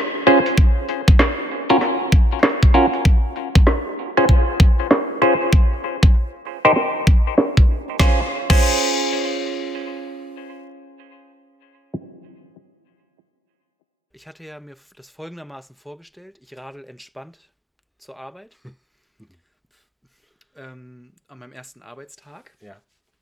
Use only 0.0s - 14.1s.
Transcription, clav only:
0.27 C#4 F4 G#4 C5
1.70 C#4 F4 F#4 A#4
2.74 C#4 F4 F#4 A#4
4.17 C#4 F4 G#4 C5
5.22 C#4 F4 G#4 C5
6.65 D#4 G4 A#4 C5
8.00 C#4 F4 G#4 C5
8.50 C#4 F4 G#4 C5

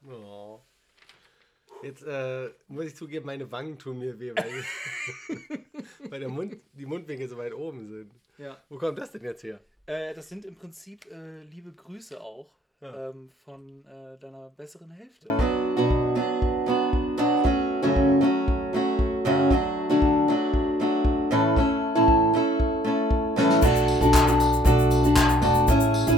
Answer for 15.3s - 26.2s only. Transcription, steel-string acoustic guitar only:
15.39 F#3 B3 D4 F#4
15.77 B2 F#3 B3 D4 F#4
16.15 F#3 B3 D4 F#4
16.66 F#3 B3 D4 F#4
17.18 B2 F#3 B3 D4 F#4
17.44 F#3 A3 C#4 F#4
17.82 F#2 C#3 F#3 A3 C#4 F#4
18.21 F#3 A3 C#4 F#4
18.73 F#3 A3 C#4 F#4
19.25 F#2 C#3 F#3 A3 C#4 F#4
19.51 F#3 A3 D4 F#4
19.90 D3 F#3 A3 D4 F#4
20.28 F#3 A3 D4 F#4
20.80 F#3 A3 D4 F#4
21.31 A2 E3 A3 C#4 E4 A4
21.57 A3 C#4 E4 A4
21.95 A2 E3 A3 C#4 E4 A4
22.33 A3 C#4 E4 A4
22.84 A3 C#4 E4 A4
23.36 A2 E3 A3 C#4 E4 A4
23.62 A3 D4 F#4 A4
24.01 D4 F#4 A4
24.27 D4 F#4 A4
24.65 A3 D4 F#4 A4
25.03 D4 F#4 A4
25.42 A3 D4 F#4 A4
25.68 A3 C#4 E4 G#4
26.07 C#4 E4 G#4

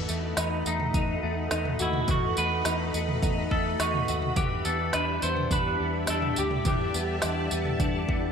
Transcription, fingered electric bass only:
0.09 E2
0.37 E2
0.66 E2
0.94 E2
1.23 E2
1.51 E2
1.80 D#2
2.08 E2
2.38 E2
2.66 E2
2.94 E2
3.23 E2
3.51 E2
3.80 E2
4.09 D#2
4.37 E2
4.65 E2
4.94 E2
5.23 E2
5.51 E2
5.80 E2
6.08 E2
6.38 D2
6.65 E2
6.94 E2
7.23 E2
7.52 E2
7.80 E2
8.09 E2

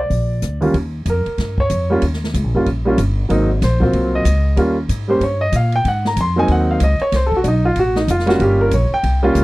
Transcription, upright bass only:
0.10 A#1
0.42 D2
0.74 D#2
1.06 F2
1.26 muted upright bass stroke
1.38 G2
1.70 F2
2.02 D#2
2.34 C#2
2.44 A#1
2.54 G1
2.66 A#1
2.98 G1
3.30 G#1
3.62 A#1
3.94 C2
4.25 C#2
4.57 D#2
4.89 G#2
5.20 G2
5.52 A#2
5.85 G#2
6.16 F2
6.48 D#2
6.80 C#2
7.00 muted upright bass stroke
7.12 C2
7.44 B1
7.76 A1
8.08 F1
8.39 G1
8.72 A#1
8.90 muted upright bass stroke
9.03 C2
9.35 C#2

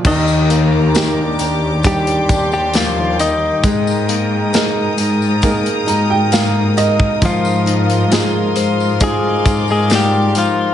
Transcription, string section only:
0.07 G4 G5 A#5 D6
1.86 C6
3.64 A#4 A#5 D#6
7.22 F5 C6
9.01 D6

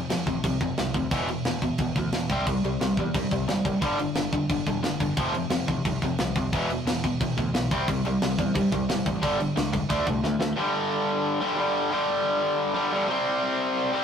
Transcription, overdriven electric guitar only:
0.10 F2 C3
0.27 F2 C3
0.44 F2 C3
0.61 F2 C3
0.79 F2 C3
0.95 F2 C3
1.12 E2 B2 E3
1.28 E2 B2
1.46 E2 B2
1.63 E2 B2
1.80 E2 B2
1.97 E2 B2
2.14 E2 B2
2.31 C3 G3 C4
2.46 C3 G3
2.65 C3 G3
2.82 C3 G3
2.99 C3 G3
3.15 C3 G3
3.32 C3 G3
3.48 C3 G3
3.65 C3 G3
3.81 G2 D3 G3
3.99 G2 D3
4.16 G2 D3
4.33 G2 D3
4.50 G2 D3
4.67 G2 D3
4.83 G2 D3
5.01 G2 D3
5.17 F2 C3 F3
5.34 F2 C3
5.51 F2 C3
5.68 F2 C3
5.86 F2 C3
6.03 F2 C3
6.20 F2 C3
6.36 F2 C3
6.53 E2 B2 E3
6.70 E2 B2
6.87 E2 B2
7.04 E2 B2
7.21 E2 B2
7.38 E2 B2
7.54 E2 B2
7.72 C3 G3 C4
7.89 C3 G3
8.06 C3 G3
8.22 C3 G3
8.39 C3 G3
8.55 C3 G3
8.72 C3 G3
8.89 C3 G3
9.06 C3 G3
9.22 G2 D3 G3
9.39 G2 D3
9.56 G2 D3
9.73 G2 D3
9.90 D3 A3 D4
10.07 D3 A3
10.24 D3 A3
10.40 D3 A3
10.57 G2 D3 G3
11.40 G2 D3 G3
11.56 G2 D3 G3
11.91 G2 D3 G3
12.74 G2 D3 G3
12.92 G2 D3 G3
13.09 C3 G3 C4
13.92 C3 G3 C4

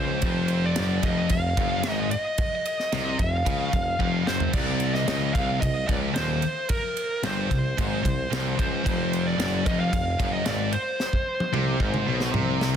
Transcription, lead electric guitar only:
Already playing: C5
0.66 D5
1.04 D#5
1.31 F5
1.92 D#5
2.11 D#5
3.19 F5
4.27 C5
4.54 D5
4.94 D#5
5.34 F5
5.61 D#5
5.88 D5
6.14 C5
6.70 A#4
7.25 C5
8.59 C5
9.27 D5
9.67 D#5
9.80 F5
9.93 F5
10.33 D#5
10.46 D5
10.73 C5

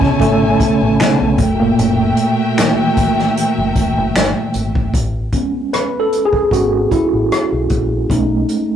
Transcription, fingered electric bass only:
0.20 G#1
0.81 A1
1.21 B1
1.39 F#1
1.79 F#1
3.58 F#1
3.76 E1
3.97 F#1
4.16 G1
4.55 G#1
4.94 A1
6.52 G#1
7.13 A1
7.52 B1
7.71 A#1
8.10 B1

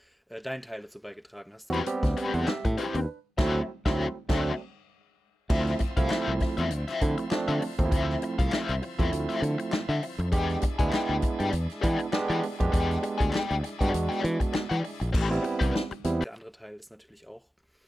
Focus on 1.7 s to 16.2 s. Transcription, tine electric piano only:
1.87 G3 B3 C4 G4
2.34 A4 F#5
2.47 G4 E5
2.78 E4 C5
2.96 D4 B4
3.38 F#3 A3 C4 E4
3.86 F#3 A3 C4 E4
4.29 F#3 A3 C4 D4
5.50 F3 A3 C4 E4
5.97 F3 A3 C4 E4
7.01 F3 A3 C4 E4
7.31 F3 A3 C4 D4
7.78 F3 A3 C4 D#4
7.85 E4
8.99 F3 A3 C4 E4
10.32 G#3 B3 D4 G4
10.79 G#3 B3 D4 E4
11.83 G#3 B3 D4 E4
12.13 G#3 B3 D4 G4
12.60 G#3 B3 D4 G4
13.81 G#3 B3 D4 F#4
15.31 G3 B3 C4 E4
16.05 G3 B3 C4 E4

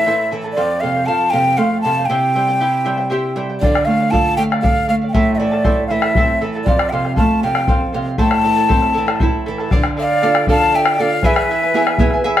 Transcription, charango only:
0.06 E4 A4 C5 E5 A5
0.31 E4 A4 E5 A5
0.44 E4 A4 A5
0.56 A4 C5 F5
0.82 A4 C5 F5
0.94 C5 F5
1.06 A4 C5 F5
1.32 A4 C5 F5
1.45 C5 F5
1.58 A4 C5 F5
1.85 A4 C5 F5
1.97 C5 F5
2.09 E4 G4 C5 E5 G5
2.34 E4 C5 E5 G5
2.48 E4 C5 G5
2.60 E4 G4 C5 E5 G5
2.85 E4 C5 E5 G5
2.97 E4 C5 G5
3.10 E4 G4 C5 E5 G5
3.36 E4 C5 E5 G5
3.49 E4 C5 G5
3.63 A4 D5 F5
3.89 A4 D5 F5
4.00 D5 F5
4.12 A4 D5 F5
4.38 A4 D5 F5
4.50 D5 F5
4.63 A4 D5 F5
4.88 A4 D5 F5
5.02 D5 F5
5.14 E4 A4 C5 E5 A5
5.40 E4 A4 E5 A5
5.52 E4 A4 A5
5.64 E4 A4 C5 E5 A5
5.89 E4 A4 E5 A5
6.04 E4 A4 A5
6.16 E4 A4 C5 E5 A5
6.41 E4 A4 E5 A5
6.55 E4 A4 A5
6.68 A4 C5 F5
6.92 A4 C5 F5
7.04 C5 F5
7.16 A4 C5 F5
7.43 A4 C5 F5
7.56 C5 F5
7.67 A4 C5 F5
7.93 A4 C5 F5
8.05 C5 F5
8.18 E4 A4 C5 E5 A5
8.44 E4 A4 E5 A5
8.56 E4 A4 A5
8.68 E4 A4 C5 E5 A5
8.93 E4 A4 E5 A5
9.06 E4 A4 A5
9.20 E4 A4 C5 E5 A5
9.46 E4 A4 E5 A5
9.59 E4 A4 A5
9.71 A4 D5 F5
9.97 A4 D5 F5
10.11 D5 F5
10.22 A4 D5 F5
10.48 A4 D5 F5
10.62 D5 F5
10.74 A4 D5 F5
10.98 A4 D5 F5
11.11 D5 F5
11.24 E4 G#4 B4 E5 G#5
11.50 E4 B4 E5 G#5
11.62 E4 B4 G#5
11.76 E4 G#4 B4 E5 G#5
11.99 E4 B4 E5 G#5
12.14 E4 B4 G#5
12.24 E4 G#4 B4 E5 G#5

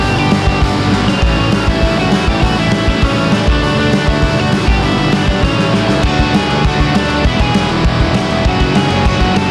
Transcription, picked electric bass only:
0.02 G1
0.17 G1
0.32 G1
0.47 G1
0.62 G1
0.78 G1
0.92 G1
1.07 B1
1.22 A1
1.39 A1
1.51 A1
1.68 A1
1.82 A1
1.96 A1
2.12 E2
2.27 A1
2.43 A1
2.58 A1
2.71 A1
2.87 A1
3.02 A1
3.16 A1
3.31 A1
3.47 D2
3.61 D2
3.76 D2
3.92 D2
4.08 D2
4.23 D2
4.36 D2
4.52 A1
4.68 G1
4.82 G1
4.99 G1
5.14 G1
5.28 B1
5.43 A1
5.57 A1
5.74 A1
5.89 C#2
6.03 D2
6.20 D2
6.35 D2
6.51 D2
6.64 D2
6.79 D2
6.94 D2
7.09 D2
7.25 E1
7.40 E1
7.54 E1
7.69 E1
7.85 E1
8.01 E1
8.14 B1
8.29 E1
8.45 F#1
8.61 F#1
8.74 F#1
8.90 F#1
9.06 F#1
9.21 F#1
9.35 F#1

